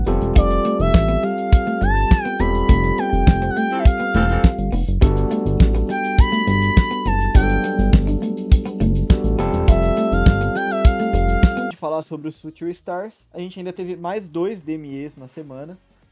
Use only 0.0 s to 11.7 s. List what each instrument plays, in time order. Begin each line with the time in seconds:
0.06 analog synth bass F1, tine electric piano G3 C4 F4 G4 A4, clean electric guitar B3, closed hi-hat
0.21 analog synth bass E1, closed hi-hat
0.36 analog synth bass F1, clean electric guitar F4, analog synth lead D5, kick, closed hi-hat
0.50 muted clean electric guitar stroke, closed hi-hat
0.65 clean electric guitar A3, closed hi-hat
0.79 analog synth bass F1, analog synth lead E5, closed hi-hat
0.94 analog synth bass A1, muted clean electric guitar stroke, kick, snare
1.08 clean electric guitar B3, closed hi-hat
1.23 clean electric guitar G3, analog synth lead F5, closed hi-hat
1.38 closed hi-hat
1.53 muted clean electric guitar stroke, kick, closed hi-hat
1.67 clean electric guitar A3, closed hi-hat
1.81 analog synth bass G1, clean electric guitar G3, analog synth lead A5, closed hi-hat
1.97 closed hi-hat
2.11 muted clean electric guitar stroke, kick, snare
2.24 clean electric guitar B3, analog synth lead G5, closed hi-hat
2.39 analog synth bass E1, tine electric piano G3 C4 F4 G4 A4, clean electric guitar B3, analog synth lead B5, closed hi-hat
2.55 closed hi-hat
2.69 analog synth bass F1, clean electric guitar A3, kick, closed hi-hat
2.84 muted clean electric guitar stroke, closed hi-hat
2.98 clean electric guitar B3, analog synth lead G5, closed hi-hat
3.13 analog synth bass F1, closed hi-hat
3.27 analog synth bass F1, muted clean electric guitar stroke, kick, snare
3.42 clean electric guitar C4, closed hi-hat
3.50 analog synth lead F#5
3.56 clean electric guitar A3, analog synth lead G5, closed hi-hat
3.71 horn section E3 C4 A4, closed hi-hat
3.79 analog synth lead E5
3.85 analog synth lead F5, muted clean electric guitar stroke, kick, closed hi-hat
4.00 clean electric guitar B3, closed hi-hat
4.14 analog synth bass E1, horn section E3 C4 A4, clean electric guitar A3, closed hi-hat
4.29 horn section E3 C4 A4, closed hi-hat
4.44 kick, snare
4.58 analog synth bass G1, closed hi-hat
4.72 analog synth bass F1, clean electric guitar B3, open hi-hat
4.87 analog synth bass F#1, closed hi-hat
5.01 analog synth bass G1, tine electric piano G3 B3 D4 F#4 A4, clean electric guitar G3, kick, closed hi-hat, shaker
5.16 muted clean electric guitar stroke, closed hi-hat, shaker
5.31 clean electric guitar A3, closed hi-hat, shaker
5.45 analog synth bass G1, closed hi-hat, shaker
5.60 analog synth bass A1, muted clean electric guitar stroke, kick, snare, shaker
5.75 clean electric guitar B3, closed hi-hat, shaker
5.89 clean electric guitar G3, analog synth lead G5, closed hi-hat, shaker
6.04 closed hi-hat, shaker
6.19 analog synth lead B5, muted clean electric guitar stroke, kick, closed hi-hat, shaker
6.32 clean electric guitar A3, closed hi-hat, shaker
6.47 analog synth bass G1, clean electric guitar G3, analog synth lead B5, closed hi-hat, shaker
6.62 closed hi-hat, shaker
6.77 muted clean electric guitar stroke, kick, snare, shaker
6.91 clean electric guitar B3, closed hi-hat, shaker
7.05 analog synth bass F#1, clean electric guitar B3, analog synth lead A5, closed hi-hat, shaker
7.20 closed hi-hat, shaker
7.34 analog synth bass G1, tine electric piano F#3 G3 B3 D4 G4, clean electric guitar G3, analog synth lead G5, kick, closed hi-hat, shaker
7.43 tine electric piano A4
7.49 muted clean electric guitar stroke, closed hi-hat, shaker
7.64 clean electric guitar B3, closed hi-hat, shaker
7.79 analog synth bass G1, closed hi-hat, shaker
7.93 analog synth bass G1, muted clean electric guitar stroke, kick, snare, shaker
8.07 clean electric guitar D4, closed hi-hat, shaker
8.22 clean electric guitar A3, closed hi-hat, shaker
8.37 closed hi-hat, shaker
8.51 muted clean electric guitar stroke, kick, closed hi-hat, shaker
8.66 clean electric guitar B3, closed hi-hat, shaker
8.80 analog synth bass F#1, clean electric guitar A3, closed hi-hat, shaker
8.95 closed hi-hat, shaker
9.10 tine electric piano G3 B3 D4 F#4 A4, kick, snare, shaker
9.24 analog synth bass A1, closed hi-hat, shaker
9.38 analog synth bass F1, tine electric piano G3 C4 F4 G4 A4, clean electric guitar B3, closed hi-hat, shaker
9.53 analog synth bass E1, closed hi-hat, shaker
9.68 analog synth bass F1, clean electric guitar F4, analog synth lead E5, kick, closed hi-hat, shaker
9.83 muted clean electric guitar stroke, closed hi-hat, shaker
9.97 clean electric guitar A3, closed hi-hat, shaker
10.12 analog synth bass F1, analog synth lead F5, closed hi-hat, shaker
10.26 analog synth bass G1, muted clean electric guitar stroke, kick, snare, shaker
10.41 clean electric guitar B3, closed hi-hat, shaker
10.55 clean electric guitar G3, analog synth lead G5, closed hi-hat, shaker
10.70 analog synth lead E5, closed hi-hat, shaker
10.84 analog synth lead F5, muted clean electric guitar stroke, kick, closed hi-hat, shaker
10.99 clean electric guitar A3, closed hi-hat, shaker
11.13 analog synth bass F1, clean electric guitar G3, closed hi-hat, shaker
11.28 closed hi-hat, shaker
11.43 muted clean electric guitar stroke, kick, snare, shaker
11.57 clean electric guitar B3, closed hi-hat, shaker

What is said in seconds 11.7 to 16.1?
de falar sobre os Future Stars. A gente ainda teve mais dois DMEs na semana,